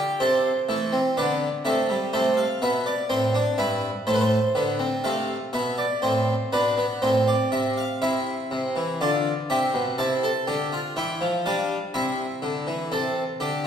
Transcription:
0.00 0.19 G4 medium
0.00 0.17 F5 medium
0.20 0.50 C3 medium
0.20 0.50 A4 medium
0.20 1.14 C5 medium
0.69 0.99 E3 medium
0.69 0.92 A3 medium
0.93 1.16 C4 loud
1.17 1.47 D3 medium
1.17 1.47 B3 medium
1.17 1.47 D5 medium
1.65 1.95 C3 medium
1.65 1.89 A3 loud
1.65 1.95 E5 medium
1.90 2.13 G3 medium
2.13 2.44 C3 medium
2.13 2.43 A3 loud
2.13 2.37 C5 medium
2.37 2.61 F5 medium
2.62 2.92 B2 medium
2.62 2.92 B3 medium
2.62 2.86 E5 medium
2.86 3.10 D5 medium
3.09 3.40 A2 medium
3.09 3.34 C4 medium
3.09 3.40 C5 medium
3.34 3.58 D4 medium
3.58 3.89 G2 medium
3.58 3.89 E4 medium
3.58 3.89 B4 medium
4.07 4.37 A2 medium
4.07 4.37 A3 medium
4.07 4.14 C5 medium
4.14 4.22 B4 medium
4.21 5.02 C5 medium
4.55 4.86 D3 medium
4.55 4.80 B3 medium
4.79 5.04 C4 medium
5.04 5.35 C3 medium
5.04 5.35 A3 medium
5.04 5.35 F5 medium
5.53 5.84 B2 medium
5.53 5.84 B3 loud
5.53 5.78 E5 medium
5.78 6.02 D5 medium
6.02 6.33 A2 medium
6.02 6.34 C4 medium
6.02 6.33 C5 medium
6.53 6.84 B2 medium
6.53 6.77 D4 medium
6.53 6.83 B4 medium
6.77 7.02 B3 medium
7.02 7.33 A2 medium
7.02 7.98 C4 medium
7.02 7.26 C5 medium
7.28 7.51 D5 medium
7.52 7.83 C3 medium
7.52 7.76 E5 medium
7.77 8.01 F5 medium
8.02 8.32 C3 medium
8.02 8.98 E4 medium
8.02 8.98 E5 medium
8.51 8.75 C3 medium
8.76 9.00 E3 medium
9.01 9.31 D3 medium
9.01 9.32 F4 medium
9.01 9.32 D5 medium
9.50 9.74 C3 loud
9.50 9.80 G4 medium
9.50 9.81 E5 medium
9.74 9.98 B2 medium
9.98 10.29 C3 medium
9.98 10.23 E4 medium
9.98 10.93 A5 medium
10.23 10.47 A4 medium
10.47 10.78 D3 medium
10.47 10.71 G4 medium
10.72 10.96 F4 medium
10.96 11.20 E3 medium
10.96 11.27 E4 medium
10.96 11.27 G5 medium
11.21 11.45 F3 medium
11.46 11.76 G3 medium
11.46 11.76 D4 medium
11.46 11.76 F5 medium
11.94 12.25 C3 medium
11.94 12.89 E4 medium
11.94 13.67 E5 medium
12.42 12.67 D3 loud
12.67 12.91 E3 medium
12.92 13.22 C3 medium
12.92 13.22 A4 medium
13.40 13.67 D3 loud
13.40 13.64 G4 medium

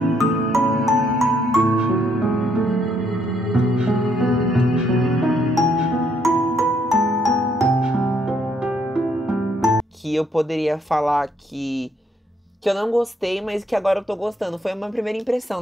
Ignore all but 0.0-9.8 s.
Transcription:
0.00 1.51 A2 medium
0.00 1.52 C#3 medium
0.00 1.18 E3 soft
0.00 1.52 A3 medium
0.00 1.51 B3 medium
0.00 0.22 B5 medium
0.20 1.51 A3 medium
0.20 0.36 D#6 medium
0.55 1.52 C#4 medium
0.55 0.89 B5 medium
0.88 1.22 A5 medium
1.21 1.52 B5 medium
1.54 3.52 A2 medium
1.54 3.51 A2 medium
1.54 3.52 F#3 medium
1.54 4.51 G#4 medium
1.54 4.84 C#6 medium
1.89 3.18 F#3 soft
2.22 3.50 G#3 medium
2.55 3.51 A3 medium
3.53 4.53 B2 medium
3.53 4.52 B2 medium
3.53 4.53 E3 medium
3.53 5.55 B3 medium
3.87 4.52 G#3 soft
4.20 4.53 B3 soft
4.53 5.54 B2 medium
4.53 5.56 D#3 medium
4.53 5.55 C#4 medium
4.89 5.55 F#3 soft
5.22 5.56 D#4 medium
5.57 7.56 E3 soft
5.57 6.22 G#5 medium
5.92 7.23 B3 soft
6.25 7.56 E4 soft
6.25 6.57 B5 medium
6.59 7.57 B4 soft
6.59 6.90 B5 medium
6.92 7.59 G#3 soft
6.92 7.27 A5 medium
7.25 7.60 B3 soft
7.25 7.57 G#5 medium
7.61 9.59 C3 medium
7.61 8.33 G5 medium
7.94 9.25 G3 soft
8.27 9.59 C4 soft
8.62 9.60 G4 soft
8.95 9.61 E4 soft
9.28 9.62 G3 soft
9.62 9.80 A2 medium
9.62 9.80 A5 medium

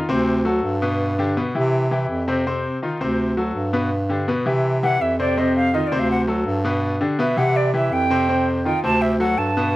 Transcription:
0.08 0.59 D2 loud
0.08 0.39 C3 loud
0.08 0.39 C4 medium
0.08 0.39 C5 medium
0.45 0.75 F#3 medium
0.45 0.75 F#4 medium
0.45 0.75 A4 medium
0.63 1.48 G2 loud
0.82 1.12 B2 medium
0.82 1.12 B3 medium
0.82 1.12 B4 medium
1.19 1.33 D3 medium
1.19 1.33 D4 medium
1.19 1.34 G4 medium
1.37 1.52 B2 medium
1.37 1.52 B3 medium
1.37 1.52 B4 medium
1.54 2.05 C3 loud
1.54 1.85 E3 medium
1.54 1.85 E4 medium
1.54 1.85 G4 medium
1.91 2.21 E3 medium
1.91 2.21 E4 medium
1.91 2.21 G4 medium
2.09 2.67 F2 medium
2.28 2.43 C3 medium
2.28 2.43 C4 medium
2.28 2.43 C5 medium
2.47 2.76 C3 medium
2.47 2.76 C4 medium
2.47 2.76 C5 medium
2.82 2.97 D#3 medium
2.82 2.98 D#4 medium
2.82 2.98 F4 medium
3.00 3.51 D2 loud
3.00 3.30 C3 medium
3.00 3.31 C4 medium
3.00 3.31 C5 medium
3.37 3.67 F#3 medium
3.37 3.67 F#4 medium
3.37 3.67 A4 medium
3.55 4.40 G2 loud
3.73 3.88 B2 medium
3.73 3.88 B3 medium
3.73 3.88 B4 medium
4.09 4.24 D3 medium
4.09 4.25 D4 medium
4.09 4.25 G4 medium
4.28 4.43 B2 medium
4.28 4.43 B3 medium
4.28 4.43 B4 medium
4.45 4.96 C3 loud
4.45 4.76 E3 medium
4.45 4.76 E4 medium
4.45 4.76 G4 medium
4.83 5.13 E3 medium
4.83 5.13 E4 medium
4.83 5.13 G4 medium
4.83 5.03 F#5 loud
5.00 5.85 F2 loud
5.00 5.19 E5 medium
5.19 5.34 C3 medium
5.19 5.34 C4 medium
5.19 5.34 C5 medium
5.19 5.40 D5 medium
5.37 5.67 C3 medium
5.37 5.67 C4 medium
5.37 5.67 C5 medium
5.37 5.55 D#5 medium
5.56 5.76 F5 loud
5.74 5.88 D#3 medium
5.74 5.89 D#4 medium
5.74 5.89 F4 medium
5.74 5.89 D#5 medium
5.87 6.42 D2 loud
5.87 6.01 D5 medium
5.92 6.21 C3 medium
5.92 6.22 C4 medium
5.92 6.22 C5 loud
5.99 6.10 F5 medium
6.11 6.21 F#5 medium
6.27 6.58 F#3 medium
6.27 6.58 F#4 medium
6.27 6.58 A4 medium
6.46 7.04 G2 loud
6.64 6.94 B2 medium
6.64 6.95 B3 medium
6.64 6.95 B4 medium
7.01 7.16 D3 medium
7.01 7.16 D4 medium
7.01 7.16 G4 medium
7.19 7.34 B2 medium
7.19 7.34 B3 medium
7.19 7.34 B4 medium
7.19 7.39 E5 medium
7.36 7.88 C3 loud
7.36 7.67 E3 medium
7.36 7.67 E4 medium
7.36 7.67 G4 medium
7.36 7.58 F#5 loud
7.56 7.74 D5 medium
7.74 8.03 E3 medium
7.74 8.04 E4 medium
7.74 8.04 G4 medium
7.74 7.94 E5 medium
7.91 8.77 F2 loud
7.91 8.47 G5 medium
8.10 8.25 C3 medium
8.10 8.25 C4 medium
8.10 8.26 C5 loud
8.29 8.58 C3 medium
8.29 8.59 C4 medium
8.29 8.59 C5 medium
8.65 8.80 D#3 medium
8.65 8.80 D#4 medium
8.65 8.80 F4 medium
8.65 8.82 G5 medium
8.82 9.33 D2 loud
8.82 9.13 C3 medium
8.82 9.13 C4 medium
8.82 9.14 C5 medium
8.82 9.03 A5 loud
9.02 9.19 E5 medium
9.20 9.50 F#3 medium
9.20 9.50 F#4 medium
9.20 9.50 A4 medium
9.20 9.39 F#5 loud
9.37 9.75 G2 loud
9.37 9.75 A5 medium
9.57 9.75 B2 medium
9.57 9.75 B3 medium
9.57 9.75 B4 medium

